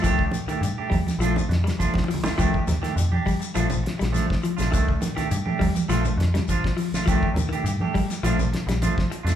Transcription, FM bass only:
X:1
M:4/4
L:1/16
Q:1/4=102
K:Cdor
V:1 name="FM bass" clef=bass
C,,2 z C,, G,, z E,, z B,,,2 F,,2 z3 B,,, | C,, z E,, z F,,2 z2 B,,, B,,, z B,,,2 z2 B,,, | C,,2 z C,, G,, z E,, z B,,,2 F,,2 z3 B,,, | C,, z E,, z G,,2 z2 B,,, B,,, z B,,,2 z2 F,, |]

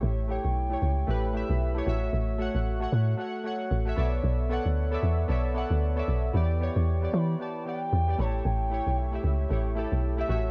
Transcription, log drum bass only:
X:1
M:4/4
L:1/16
Q:"Swing 16ths" 1/4=114
K:Amix
V:1 name="Log drum bass" clef=bass
A,,,3 B,,,3 C,,2 A,,,3 B,,,3 A,,,2 | A,,,3 A,,,3 A,,2 z4 A,,,2 B,,,2 | B,,,3 D,,3 E,,2 B,,,3 D,,3 B,,,2 | E,,3 E,,3 E,2 z4 E,,2 A,,,2 |
A,,,3 B,,,3 C,,2 A,,,3 B,,,3 A,,,2 |]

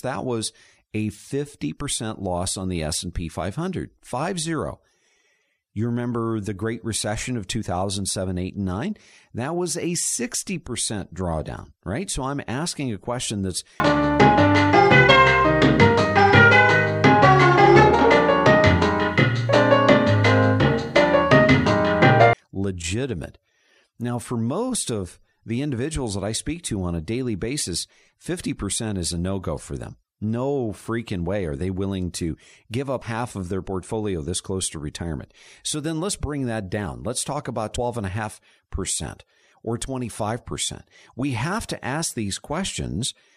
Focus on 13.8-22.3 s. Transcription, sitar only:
X:1
M:4/4
L:1/8
Q:1/4=169
K:Eb
V:1 name="Sitar"
z4 z G =B c- | c z4 G B _c- | _c z2 _G F =G A z | z8 |
z8 | z8 |]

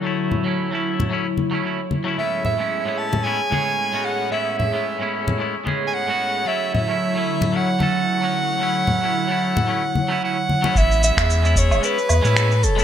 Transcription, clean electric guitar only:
X:1
M:4/4
L:1/16
Q:"Swing 16ths" 1/4=112
K:A
V:1 name="Clean electric guitar"
[F,A,CE]3 [F,A,CE]2 [F,A,CE]3 [F,A,CE] z2 [F,A,CE] [F,A,CE] z2 [F,A,CE] | [A,,G,B,CE]3 [A,,G,B,CE]2 [A,,G,B,CE]3 [A,,G,B,CE] z [A,,G,B,CG]3 [A,,G,B,CF]3 | [A,,G,B,CE]3 [A,,G,B,CE]2 [A,,G,B,CE]3 [A,,G,B,CE] z [A,,G,B,CG]3 [A,,G,B,CF]3 | [F,A,CE]3 [F,A,CE]2 [F,A,CE]3 [F,A,CE] z [F,A,CA]3 [F,A,CF]3 |
[F,A,CE]3 [F,A,CE]2 [F,A,CE]3 [F,A,CE] z2 [F,A,CE] [F,A,CE] z2 [F,A,CE] | [G,B,CE]3 [G,B,CE]2 [G,B,CE]3 [G,B,CE] z2 [G,B,CE] [G,B,CE] z2 [G,B,CE] |]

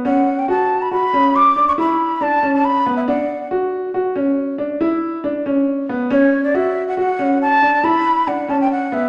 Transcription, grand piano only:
X:1
M:7/4
L:1/8
Q:1/4=139
K:Bm
V:1 name="Grand piano"
C2 F2 F C2 D E2 D C2 B, | D2 F2 F C2 D E2 D C2 B, | C2 F2 F C2 D E2 D C2 B, |]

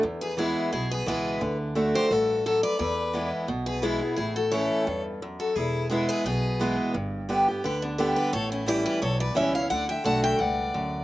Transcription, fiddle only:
X:1
M:4/4
L:1/16
Q:1/4=174
K:Edor
V:1 name="Fiddle"
z2 ^G2 E4 E2 G2 G4 | z6 G2 F4 F2 B2 | B6 z4 ^G2 E4 | E2 F2 A6 z4 F2 |
E4 E2 ^G2 G6 z2 | z8 G2 B,2 D2 G2 | A2 C2 E2 G2 A2 B2 c2 c2 | d2 e2 f2 e2 d6- d z |]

